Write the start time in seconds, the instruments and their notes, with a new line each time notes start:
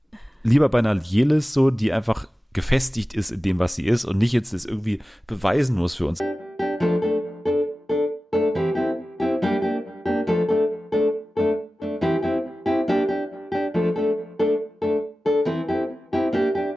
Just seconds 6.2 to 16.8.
6.20 nylon-string guitar D4
6.59 nylon-string guitar D4 G4
6.80 nylon-string guitar F3 A3 D4 A4
7.02 nylon-string guitar A3 D4 A4
7.45 nylon-string guitar D4 A4, muted nylon-string guitar stroke
7.89 nylon-string guitar D4 A4, muted nylon-string guitar stroke
8.33 nylon-string guitar A3 D4 A4
8.55 nylon-string guitar E3 C4 E4 G4
8.75 nylon-string guitar C4 E4 G4
9.20 nylon-string guitar C4 E4 G4
9.42 nylon-string guitar G3 A#3 D4 G4
9.62 nylon-string guitar A#3 D4 G4
10.06 nylon-string guitar A#3 D4 G4
10.27 nylon-string guitar F3 A3 D4 A4
10.49 nylon-string guitar A3 D4 A4
10.92 nylon-string guitar A3 D4 A4
11.37 nylon-string guitar A3 D4 A4
11.82 nylon-string guitar A3 D4
12.01 nylon-string guitar E3 C4 E4 G4
12.22 nylon-string guitar C4 E4 G4
12.66 nylon-string guitar C4 E4 G4
12.88 nylon-string guitar A#3 D4 G4
13.09 nylon-string guitar D4 G4
13.52 nylon-string guitar D4 G4
13.74 nylon-string guitar F3 A3 D4 A4
13.96 nylon-string guitar A3 D4 A4
14.39 nylon-string guitar A3 D4 A4
14.82 nylon-string guitar A3 D4 A4
15.26 nylon-string guitar D4 A4, muted nylon-string guitar stroke
15.45 nylon-string guitar E3 C4 E4, muted nylon-string guitar stroke
15.68 nylon-string guitar C4 E4 G4
16.13 nylon-string guitar C4 E4 G4
16.32 nylon-string guitar A#3 D4 G4
16.55 nylon-string guitar D4 G4